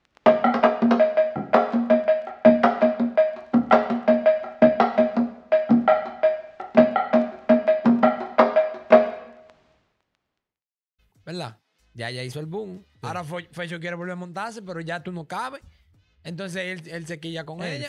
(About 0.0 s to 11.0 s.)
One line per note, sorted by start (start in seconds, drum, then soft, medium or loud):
0.26 bombo low medium
0.26 cowbell soft
0.26 djembe slap medium
0.26 djembe tone medium
0.26 djembe bass medium
0.44 bombo rim medium
0.44 djembe tone medium
0.54 djembe slap medium
0.63 cowbell soft
0.63 djembe slap medium
0.81 djembe tone medium
0.91 djembe slap medium
1.00 cowbell soft
1.17 cowbell soft
1.17 djembe slap soft
1.36 bombo rim soft
1.36 bombo low loud
1.36 djembe tone medium
1.36 djembe bass medium
1.53 bombo rim medium
1.53 cowbell soft
1.53 djembe slap soft
1.53 djembe slap loud
1.72 djembe slap medium
1.72 djembe tone medium
1.90 cowbell soft
1.90 djembe tone medium
2.08 cowbell soft
2.27 bombo rim soft
2.27 djembe slap medium
2.45 bombo low medium
2.45 cowbell medium
2.45 djembe tone medium
2.45 djembe bass medium
2.63 bombo rim medium
2.63 djembe slap medium
2.81 cowbell soft
2.81 djembe slap medium
2.81 djembe tone medium
2.99 djembe tone soft
2.99 djembe tone medium
3.17 cowbell soft
3.36 djembe slap medium
3.53 bombo rim soft
3.53 bombo low medium
3.53 djembe tone medium
3.53 djembe bass medium
3.71 bombo rim medium
3.71 cowbell soft
3.71 djembe slap soft
3.71 djembe slap medium
3.90 djembe slap medium
3.90 djembe tone medium
4.07 cowbell soft
4.07 djembe tone soft
4.07 djembe tone medium
4.26 cowbell soft
4.43 bombo rim soft
4.43 djembe slap soft
4.62 bombo low medium
4.62 cowbell medium
4.62 djembe tone medium
4.62 djembe bass medium
4.80 bombo rim medium
4.80 djembe slap medium
4.98 cowbell soft
4.98 djembe slap medium
4.98 djembe tone medium
5.16 djembe tone medium
5.52 cowbell soft
5.52 djembe slap medium
5.69 bombo rim soft
5.69 bombo low loud
5.69 djembe tone medium
5.69 djembe bass medium
5.88 bombo rim medium
5.88 cowbell soft
5.88 djembe slap soft
6.06 djembe slap medium
6.23 cowbell soft
6.23 djembe tone medium
6.60 bombo rim soft
6.60 djembe slap medium
6.77 bombo rim soft
6.77 bombo low medium
6.77 cowbell medium
6.77 djembe tone loud
6.77 djembe tone medium
6.77 djembe bass medium
6.96 bombo rim medium
6.96 djembe slap soft
7.13 cowbell soft
7.13 djembe slap medium
7.13 djembe tone loud
7.32 djembe tone medium
7.49 bombo rim soft
7.49 cowbell soft
7.49 djembe tone medium
7.67 cowbell soft
7.67 djembe slap medium
7.85 bombo low loud
7.85 djembe tone medium
7.85 djembe tone loud
7.85 djembe bass medium
8.03 bombo rim medium
8.03 cowbell soft
8.03 djembe slap soft
8.03 djembe tone medium
8.20 bombo rim soft
8.20 djembe slap medium
8.38 cowbell soft
8.38 djembe slap loud
8.38 djembe tone medium
8.56 bombo rim soft
8.56 cowbell soft
8.56 djembe slap soft
8.74 djembe slap medium
8.92 bombo low medium
8.92 cowbell medium
8.92 djembe slap loud
8.92 djembe bass medium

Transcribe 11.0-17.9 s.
¿verdad? Ya ya hizo el boom. Ahora Fo- Fecho quiere volver a montarse, pero ya tú no cabes. Entonces él, él se quilla con Eh, el ella.